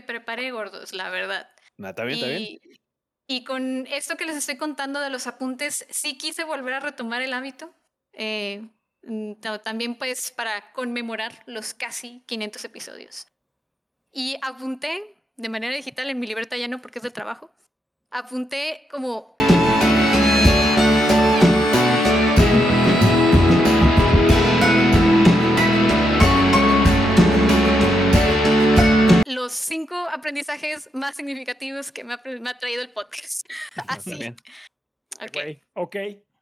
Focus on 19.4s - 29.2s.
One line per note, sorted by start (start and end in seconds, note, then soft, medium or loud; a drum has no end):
19.40 19.79 E3 medium
19.40 19.80 A3 medium
19.40 19.80 C#4 medium
19.40 19.81 E4 medium
19.40 22.34 A4 medium
19.40 20.44 E5 medium
19.40 22.33 F#5 medium
19.40 20.44 C#6 medium
19.48 19.69 E1 medium
19.48 19.65 E3 medium
19.48 19.65 F#3 medium
19.48 19.66 A3 medium
19.48 19.65 C#4 medium
19.48 19.63 A4 medium
19.48 19.82 A5 medium
19.48 snare loud
19.48 closed hi-hat medium
19.65 19.98 A3 soft
19.65 19.97 C#4 soft
19.65 19.95 A4 medium
19.81 20.02 D2 medium
19.81 20.43 E3 medium
19.81 20.44 A3 medium
19.81 20.44 C#4 medium
19.81 20.45 E4 medium
19.81 20.15 F#5 loud
19.81 closed hi-hat medium
19.81 tambourine loud
19.96 20.12 A3 soft
19.96 20.13 C#4 soft
19.96 20.13 A4 medium
20.12 20.46 C#2 medium
20.12 20.44 F#3 medium
20.12 20.45 A3 medium
20.12 20.46 C#4 medium
20.12 20.46 A4 medium
20.12 20.77 G#5 loud
20.12 closed hi-hat medium
20.44 20.66 D2 medium
20.44 21.71 D3 medium
20.44 20.61 D3 medium
20.44 20.61 F#3 medium
20.44 20.62 A3 medium
20.44 21.72 A3 medium
20.44 20.60 D4 medium
20.44 21.72 D4 loud
20.44 21.73 F#4 medium
20.44 20.59 A4 loud
20.44 22.35 D5 medium
20.44 22.35 D6 medium
20.44 kick loud
20.44 closed hi-hat medium
20.44 tambourine medium
20.60 20.93 A3 medium
20.60 20.92 D4 medium
20.60 20.90 A4 medium
20.60 tambourine soft
20.77 20.97 D2 medium
20.77 21.12 F#5 medium
20.77 closed hi-hat medium
20.91 21.08 A3 soft
20.91 21.09 D4 soft
20.91 21.08 A4 medium
20.91 tambourine soft
21.08 21.30 D2 loud
21.08 21.40 F#3 medium
21.08 21.40 A3 medium
21.08 21.41 D4 medium
21.08 21.41 A4 medium
21.08 21.43 A5 loud
21.08 closed hi-hat medium
21.08 tambourine medium
21.40 21.62 D2 medium
21.40 21.57 D3 medium
21.40 21.57 F#3 medium
21.40 21.58 A3 medium
21.40 21.57 D4 medium
21.40 21.55 A4 medium
21.40 22.07 F#5 medium
21.40 snare loud
21.40 closed hi-hat medium
21.56 21.90 A3 soft
21.56 21.88 D4 soft
21.56 21.86 A4 soft
21.73 21.94 B2 medium
21.73 22.35 D3 medium
21.73 22.36 A3 medium
21.73 22.36 D4 medium
21.73 22.36 F#4 medium
21.73 closed hi-hat medium
21.73 tambourine loud
21.88 22.03 A3 soft
21.88 22.05 D4 soft
21.88 22.05 A4 medium
22.03 22.26 D2 medium
22.03 22.36 F#3 medium
22.03 22.37 A3 medium
22.03 22.37 D4 medium
22.03 22.38 A4 medium
22.03 22.38 D5 medium
22.03 closed hi-hat medium
22.36 22.58 E1 medium
22.36 23.64 E2 loud
22.36 23.64 B2 medium
22.36 22.53 E3 medium
22.36 23.64 E3 medium
22.36 23.64 G#3 medium
22.36 22.53 B3 medium
22.36 23.65 B3 medium
22.36 22.52 E4 medium
22.36 23.65 E4 medium
22.36 22.50 G#4 medium
22.36 24.27 B4 medium
22.36 24.26 E5 medium
22.36 23.94 E5 medium
22.36 24.27 G#5 medium
22.36 24.27 E6 medium
22.36 kick loud
22.36 snare medium
22.36 tambourine medium
22.51 22.86 B3 soft
22.51 22.85 E4 medium
22.51 22.83 G#4 medium
22.51 high tom medium
22.70 22.90 E1 medium
22.84 23.01 B3 soft
22.84 23.02 E4 soft
22.84 23.01 G#4 medium
22.84 snare medium
23.01 23.22 E1 medium
23.01 23.31 E3 medium
23.01 23.32 B3 medium
23.01 23.33 E4 medium
23.01 23.33 G#4 medium
23.01 mid tom medium
23.01 tambourine medium
23.32 23.53 E1 loud
23.32 23.49 E3 medium
23.32 23.49 B3 medium
23.32 23.49 E4 medium
23.32 23.48 G#4 medium
23.32 kick medium
23.32 mid tom medium
23.32 tambourine soft
23.49 23.83 B3 soft
23.49 23.81 E4 soft
23.49 23.79 G#4 medium
23.49 snare medium
23.65 23.86 D2 medium
23.65 24.27 E2 medium
23.65 24.28 B2 medium
23.65 24.28 E3 medium
23.65 24.28 G#3 medium
23.65 24.28 B3 medium
23.65 24.28 E4 medium
23.65 tambourine loud
23.80 23.97 B3 medium
23.80 23.98 E4 medium
23.80 23.97 G#4 medium
23.80 floor tom medium
23.97 24.18 E1 medium
23.97 24.28 E3 medium
23.97 24.29 B3 medium
23.97 24.29 E4 medium
23.97 24.31 G#4 medium
23.97 kick medium
24.14 kick medium
24.27 24.61 E1 medium
24.27 25.55 E2 medium
24.27 25.55 B2 medium
24.27 24.45 E3 medium
24.27 25.56 E3 medium
24.27 25.58 A3 medium
24.27 24.46 B3 medium
24.27 25.56 B3 loud
24.27 24.45 E4 medium
24.27 25.56 E4 medium
24.27 26.19 B4 medium
24.27 26.19 E5 medium
24.27 26.18 A5 medium
24.27 26.19 E6 medium
24.27 kick medium
24.27 crash loud
24.27 tambourine medium
24.32 24.44 A4 medium
24.45 24.79 B3 soft
24.45 24.78 E4 medium
24.45 24.76 A4 medium
24.61 24.92 E1 medium
24.61 25.55 F#5 medium
24.61 ride medium
24.77 24.93 B3 soft
24.77 24.94 E4 soft
24.77 24.93 A4 medium
24.92 25.24 E1 medium
24.92 25.24 E3 medium
24.92 25.25 B3 medium
24.92 25.25 E4 medium
24.92 25.27 A4 medium
24.92 kick medium
24.92 ride medium
24.92 tambourine medium
25.25 25.56 E1 medium
25.25 25.41 E3 medium
25.25 25.42 B3 medium
25.25 25.41 E4 medium
25.25 25.39 A4 medium
25.25 snare loud
25.25 ride medium
25.41 25.75 B3 soft
25.41 25.73 E4 soft
25.41 25.72 A4 soft
25.57 25.88 E1 medium
25.57 26.19 E2 medium
25.57 26.19 B2 medium
25.57 26.20 E3 medium
25.57 26.22 A3 medium
25.57 26.20 B3 medium
25.57 26.20 E4 medium
25.57 26.19 B5 medium
25.57 ride medium
25.57 tambourine medium
25.73 25.89 B3 soft
25.73 25.90 E4 soft
25.73 25.89 A4 medium
25.89 26.20 D2 medium
25.89 26.21 E3 medium
25.89 26.22 B3 medium
25.89 26.22 E4 medium
25.89 26.21 A4 medium
25.89 ride medium
26.20 26.52 F#1 medium
26.20 26.37 F#2 medium
26.20 27.47 F#2 medium
26.20 26.37 C#3 medium
26.20 27.48 C#3 medium
26.20 26.38 F#3 medium
26.20 27.48 F#3 loud
26.20 26.38 A3 medium
26.20 27.50 A3 loud
26.20 26.37 C#4 medium
26.20 27.48 C#4 medium
26.20 27.49 F#4 medium
26.20 29.23 A4 medium
26.20 26.35 A4 medium
26.20 28.11 C#5 medium
26.20 29.23 F#5 medium
26.20 26.52 C#6 medium
26.20 28.11 C#6 medium
26.20 kick medium
26.20 ride medium
26.20 tambourine medium
26.37 26.70 F#3 soft
26.37 26.70 A3 soft
26.37 26.68 C#4 medium
26.37 26.67 A4 medium
26.53 26.85 C#2 medium
26.53 28.41 C#6 loud
26.53 ride medium
26.53 tambourine soft
26.69 26.83 F#3 soft
26.69 26.85 A3 soft
26.69 26.85 C#4 soft
26.69 26.85 A4 medium
26.85 27.16 F#1 medium
26.85 27.16 F#3 medium
26.85 27.17 A3 medium
26.85 27.17 C#4 medium
26.85 27.18 A4 medium
26.85 kick medium
26.85 ride medium
26.85 tambourine medium
27.16 27.48 C#2 medium
27.16 27.33 F#2 medium
27.16 27.33 C#3 medium
27.16 27.33 F#3 medium
27.16 27.33 A3 medium
27.16 27.32 C#4 medium
27.16 27.31 A4 medium
27.16 snare loud
27.16 ride loud
27.32 27.66 F#3 soft
27.32 27.66 A3 medium
27.32 27.65 C#4 medium
27.32 27.64 A4 medium
27.49 27.80 C#2 medium
27.49 28.11 F#2 medium
27.49 28.11 C#3 medium
27.49 28.12 F#3 medium
27.49 28.14 A3 medium
27.49 28.12 C#4 medium
27.49 28.12 F#4 medium
27.49 ride medium
27.49 tambourine medium
27.65 27.80 F#3 soft
27.65 27.81 A3 medium
27.65 27.82 C#4 medium
27.65 27.81 A4 medium
27.81 28.12 F#1 medium
27.81 28.12 F#3 medium
27.81 28.13 A3 medium
27.81 28.14 C#4 medium
27.81 28.14 A4 medium
27.81 ride medium
28.11 28.44 D2 medium
28.11 28.29 D3 medium
28.11 29.23 D3 medium
28.11 28.29 F#3 medium
28.11 28.30 A3 loud
28.11 29.23 A3 medium
28.11 28.30 D4 medium
28.11 29.23 D4 medium
28.11 28.28 A4 loud
28.11 29.23 D5 medium
28.11 29.23 A5 medium
28.11 kick medium
28.11 ride medium
28.11 tambourine medium
28.16 29.23 F#4 medium
28.29 28.62 A3 soft
28.29 28.61 D4 medium
28.29 28.59 A4 medium
28.45 28.76 D2 medium
28.45 ride medium
28.45 tambourine soft
28.60 28.76 A3 soft
28.60 28.77 D4 soft
28.60 28.77 A4 medium
28.76 29.08 D2 medium
28.76 29.07 F#3 medium
28.76 29.08 A3 medium
28.76 29.08 D4 medium
28.76 29.09 A4 medium
28.76 29.23 F#5 medium
28.76 kick medium
28.76 ride medium
28.76 tambourine medium
29.08 29.23 D2 medium
29.08 29.23 D3 medium
29.08 29.23 F#3 medium
29.08 29.23 A3 medium
29.08 29.23 D4 medium
29.08 29.23 A4 medium
29.08 snare loud
29.08 ride loud